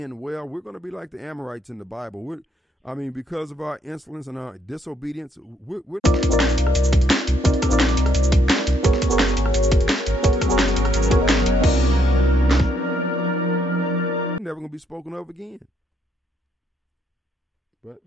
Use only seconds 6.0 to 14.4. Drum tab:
CC |----------------|----------------|----------------|----------------|
HH |x-x-x-x-x-xxxxx-|xxx-x-xxx-x-x-x-|x-x-x-x-x-xxxxx-|xxx-x-xxx-x-x-x-|
SH |x-xxxxx-xx--x---|x-xxxxx-xx--x---|x-xxxxx-xx--x---|x-xxxxx-xx--x---|
SD |-o--o--r----o---|--r-oo-r----oo--|-o--o--r----o---|--r-oo-r----oo--|
BD |o-o-------o-----|o-o-------o-----|o-o-------o-----|o-o-------o-----|

CC |x---------------|----------------|
HH |----------------|----------------|
SH |----------------|----------------|
SD |----------o-----|----------------|
BD |o----------o----|----------------|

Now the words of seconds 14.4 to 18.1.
never going to be spoken of again. But